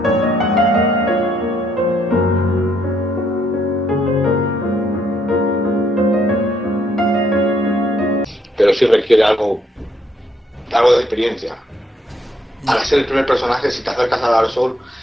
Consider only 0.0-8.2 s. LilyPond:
\new Staff \with { instrumentName = "Upright piano" } { \time 6/8 \key bes \minor \tempo 4. = 59 << { des''16 ees''16 ges''16 f''16 ees''8 des''4 c''8 | bes'2~ bes'8 aes'16 c''16 | bes'4. bes'4 c''16 ees''16 | des''4 f''16 ees''16 des''4 ees''8 | } \\ { <bes,, bes,>8 aes8 bes8 f'8 bes8 f8 | <ges,, ges,>8 ges8 des'8 ges'8 des'8 des8 | bes,8 <aes des' f'>8 <aes des' f'>8 <aes des' f'>8 <aes des' f'>8 <aes des' f'>8 | bes,8 <aes des' f'>8 <aes des' f'>8 <aes des' f'>8 <aes des' f'>8 <aes des' f'>8 | } >> }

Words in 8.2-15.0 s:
pero sí requiere algo, algo de experiencia. Al ser el primer personaje, si te acercas a Dark Souls,